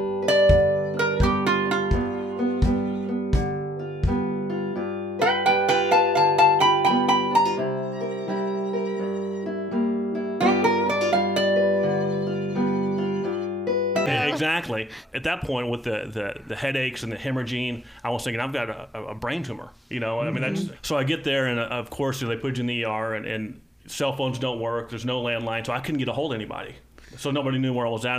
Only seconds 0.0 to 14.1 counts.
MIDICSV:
0, 0, Header, 1, 4, 480
1, 0, Start_track
1, 0, Tempo, 707547
1, 1304, Time_signature, 4, 2, 24, 8
1, 9538, End_track
2, 0, Start_track
2, 0, Title_t, "Resonator guitar played with a steel bar"
2, 0, Program_c, 0, 25
2, 192, Note_on_c, 0, 74, 101
2, 653, Note_off_c, 0, 74, 0
2, 673, Note_on_c, 0, 70, 85
2, 824, Note_off_c, 0, 70, 0
2, 836, Note_on_c, 0, 67, 79
2, 985, Note_off_c, 0, 67, 0
2, 994, Note_on_c, 0, 65, 82
2, 1144, Note_off_c, 0, 65, 0
2, 1160, Note_on_c, 0, 65, 82
2, 2085, Note_off_c, 0, 65, 0
2, 3538, Note_on_c, 0, 71, 68
2, 3538, Note_on_c, 0, 79, 73
2, 3695, Note_off_c, 0, 79, 0
2, 3696, Note_off_c, 0, 71, 0
2, 3703, Note_on_c, 0, 79, 75
2, 3704, Note_on_c, 0, 71, 62
2, 3849, Note_off_c, 0, 71, 0
2, 3851, Note_off_c, 0, 79, 0
2, 3856, Note_on_c, 0, 71, 68
2, 3860, Note_on_c, 0, 79, 81
2, 4008, Note_off_c, 0, 71, 0
2, 4012, Note_off_c, 0, 79, 0
2, 4012, Note_on_c, 0, 77, 64
2, 4015, Note_on_c, 0, 81, 80
2, 4165, Note_off_c, 0, 77, 0
2, 4174, Note_off_c, 0, 81, 0
2, 4174, Note_on_c, 0, 77, 55
2, 4185, Note_on_c, 0, 81, 78
2, 4321, Note_off_c, 0, 81, 0
2, 4324, Note_off_c, 0, 77, 0
2, 4330, Note_on_c, 0, 81, 81
2, 4331, Note_on_c, 0, 77, 63
2, 4476, Note_off_c, 0, 81, 0
2, 4479, Note_on_c, 0, 79, 72
2, 4485, Note_off_c, 0, 77, 0
2, 4486, Note_on_c, 0, 83, 84
2, 4636, Note_off_c, 0, 79, 0
2, 4644, Note_on_c, 0, 79, 71
2, 4646, Note_off_c, 0, 83, 0
2, 4654, Note_on_c, 0, 83, 72
2, 4797, Note_off_c, 0, 79, 0
2, 4800, Note_off_c, 0, 83, 0
2, 4805, Note_on_c, 0, 79, 59
2, 4808, Note_on_c, 0, 83, 71
2, 4962, Note_off_c, 0, 79, 0
2, 4970, Note_off_c, 0, 83, 0
2, 4987, Note_on_c, 0, 82, 86
2, 6396, Note_off_c, 0, 82, 0
2, 7059, Note_on_c, 0, 67, 75
2, 7215, Note_off_c, 0, 67, 0
2, 7219, Note_on_c, 0, 70, 77
2, 7375, Note_off_c, 0, 70, 0
2, 7391, Note_on_c, 0, 74, 75
2, 7541, Note_off_c, 0, 74, 0
2, 7548, Note_on_c, 0, 77, 70
2, 7699, Note_off_c, 0, 77, 0
2, 7709, Note_on_c, 0, 74, 88
2, 9117, Note_off_c, 0, 74, 0
2, 9470, Note_on_c, 0, 76, 81
2, 9538, Note_off_c, 0, 76, 0
2, 9538, End_track
3, 0, Start_track
3, 0, Title_t, "Steel-string acoustic guitar"
3, 0, Program_c, 1, 25
3, 0, Note_on_c, 1, 43, 66
3, 0, Note_on_c, 1, 55, 61
3, 0, Note_on_c, 1, 59, 57
3, 0, Note_on_c, 1, 62, 61
3, 0, Note_on_c, 1, 71, 67
3, 149, Note_off_c, 1, 71, 0
3, 151, Note_on_c, 1, 71, 60
3, 335, Note_on_c, 1, 50, 61
3, 633, Note_off_c, 1, 62, 0
3, 636, Note_on_c, 1, 62, 55
3, 819, Note_off_c, 1, 55, 0
3, 822, Note_on_c, 1, 55, 58
3, 823, Note_off_c, 1, 59, 0
3, 826, Note_on_c, 1, 59, 57
3, 1117, Note_off_c, 1, 62, 0
3, 1120, Note_on_c, 1, 62, 53
3, 1277, Note_off_c, 1, 50, 0
3, 1310, Note_off_c, 1, 43, 0
3, 1312, Note_on_c, 1, 43, 62
3, 1315, Note_off_c, 1, 59, 0
3, 1317, Note_on_c, 1, 59, 54
3, 1603, Note_off_c, 1, 59, 0
3, 1619, Note_on_c, 1, 59, 56
3, 1791, Note_off_c, 1, 55, 0
3, 1794, Note_on_c, 1, 55, 54
3, 1795, Note_off_c, 1, 59, 0
3, 1802, Note_on_c, 1, 59, 56
3, 2085, Note_off_c, 1, 59, 0
3, 2093, Note_on_c, 1, 59, 51
3, 2266, Note_on_c, 1, 50, 64
3, 2526, Note_off_c, 1, 71, 0
3, 2558, Note_off_c, 1, 62, 0
3, 2573, Note_on_c, 1, 65, 54
3, 2748, Note_off_c, 1, 55, 0
3, 2752, Note_off_c, 1, 59, 0
3, 2761, Note_on_c, 1, 55, 61
3, 2770, Note_on_c, 1, 59, 57
3, 3042, Note_off_c, 1, 65, 0
3, 3050, Note_on_c, 1, 65, 59
3, 3202, Note_off_c, 1, 50, 0
3, 3208, Note_off_c, 1, 65, 0
3, 3209, Note_off_c, 1, 55, 0
3, 3214, Note_off_c, 1, 59, 0
3, 3218, Note_off_c, 1, 43, 0
3, 3226, Note_on_c, 1, 43, 61
3, 3230, Note_on_c, 1, 65, 51
3, 3522, Note_on_c, 1, 71, 62
3, 3706, Note_off_c, 1, 65, 0
3, 3709, Note_on_c, 1, 55, 57
3, 3710, Note_on_c, 1, 62, 58
3, 3856, Note_off_c, 1, 62, 0
3, 3856, Note_on_c, 1, 65, 45
3, 3998, Note_off_c, 1, 71, 0
3, 4008, Note_on_c, 1, 71, 57
3, 4188, Note_on_c, 1, 50, 54
3, 4478, Note_off_c, 1, 65, 0
3, 4496, Note_on_c, 1, 65, 56
3, 4668, Note_off_c, 1, 55, 0
3, 4671, Note_on_c, 1, 55, 53
3, 4680, Note_on_c, 1, 59, 53
3, 4955, Note_off_c, 1, 65, 0
3, 4958, Note_on_c, 1, 62, 55
3, 5056, Note_off_c, 1, 62, 0
3, 5056, Note_on_c, 1, 65, 46
3, 5122, Note_off_c, 1, 50, 0
3, 5126, Note_off_c, 1, 71, 0
3, 5128, Note_off_c, 1, 59, 0
3, 5137, Note_on_c, 1, 48, 73
3, 5143, Note_off_c, 1, 43, 0
3, 5144, Note_off_c, 1, 65, 0
3, 5147, Note_on_c, 1, 64, 60
3, 5432, Note_on_c, 1, 70, 67
3, 5612, Note_off_c, 1, 55, 0
3, 5615, Note_on_c, 1, 55, 62
3, 5616, Note_off_c, 1, 64, 0
3, 5624, Note_on_c, 1, 64, 54
3, 5912, Note_off_c, 1, 70, 0
3, 5923, Note_on_c, 1, 70, 54
3, 6099, Note_off_c, 1, 48, 0
3, 6101, Note_on_c, 1, 43, 61
3, 6394, Note_off_c, 1, 64, 0
3, 6417, Note_on_c, 1, 64, 55
3, 6586, Note_off_c, 1, 55, 0
3, 6589, Note_on_c, 1, 55, 58
3, 6595, Note_on_c, 1, 58, 55
3, 6876, Note_off_c, 1, 64, 0
3, 6885, Note_on_c, 1, 64, 57
3, 7043, Note_off_c, 1, 70, 0
3, 7044, Note_off_c, 1, 64, 0
3, 7051, Note_off_c, 1, 43, 0
3, 7059, Note_on_c, 1, 43, 73
3, 7061, Note_off_c, 1, 55, 0
3, 7063, Note_on_c, 1, 55, 57
3, 7066, Note_off_c, 1, 58, 0
3, 7068, Note_on_c, 1, 59, 56
3, 7071, Note_on_c, 1, 65, 63
3, 7367, Note_off_c, 1, 65, 0
3, 7369, Note_on_c, 1, 62, 59
3, 7468, Note_off_c, 1, 62, 0
3, 7468, Note_on_c, 1, 65, 49
3, 7547, Note_off_c, 1, 55, 0
3, 7549, Note_on_c, 1, 55, 66
3, 7550, Note_off_c, 1, 65, 0
3, 7558, Note_on_c, 1, 65, 58
3, 7842, Note_on_c, 1, 71, 65
3, 8027, Note_on_c, 1, 50, 65
3, 8313, Note_off_c, 1, 65, 0
3, 8321, Note_on_c, 1, 65, 57
3, 8504, Note_off_c, 1, 59, 0
3, 8511, Note_off_c, 1, 55, 0
3, 8514, Note_on_c, 1, 55, 62
3, 8520, Note_on_c, 1, 59, 57
3, 8797, Note_off_c, 1, 65, 0
3, 8806, Note_on_c, 1, 65, 62
3, 8961, Note_off_c, 1, 50, 0
3, 8962, Note_off_c, 1, 71, 0
3, 8964, Note_off_c, 1, 65, 0
3, 8967, Note_off_c, 1, 59, 0
3, 8972, Note_off_c, 1, 43, 0
3, 8981, Note_on_c, 1, 43, 69
3, 8985, Note_on_c, 1, 65, 55
3, 9005, Note_off_c, 1, 55, 0
3, 9273, Note_on_c, 1, 71, 67
3, 9459, Note_off_c, 1, 65, 0
3, 9463, Note_on_c, 1, 55, 58
3, 9468, Note_on_c, 1, 65, 55
3, 9538, Note_off_c, 1, 43, 0
3, 9538, Note_off_c, 1, 55, 0
3, 9538, Note_off_c, 1, 65, 0
3, 9538, Note_off_c, 1, 71, 0
3, 9538, End_track
4, 0, Start_track
4, 0, Title_t, "Drums"
4, 335, Note_on_c, 9, 36, 71
4, 403, Note_off_c, 9, 36, 0
4, 815, Note_on_c, 9, 36, 64
4, 883, Note_off_c, 9, 36, 0
4, 1297, Note_on_c, 9, 36, 57
4, 1365, Note_off_c, 9, 36, 0
4, 1778, Note_on_c, 9, 36, 69
4, 1846, Note_off_c, 9, 36, 0
4, 2260, Note_on_c, 9, 36, 69
4, 2328, Note_off_c, 9, 36, 0
4, 2737, Note_on_c, 9, 36, 58
4, 2805, Note_off_c, 9, 36, 0
4, 9538, End_track
0, 0, End_of_file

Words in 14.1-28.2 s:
know. exactly at that point with the, the, the headaches and the hemorrhaging, I was thinking I've got a, a brain tumor. You know, I mean, that's, so I get there, and uh, of course they put you in the ER, and, and cell phones don't work. There's no landline, so I couldn't get a hold of anybody. So nobody knew where I was at.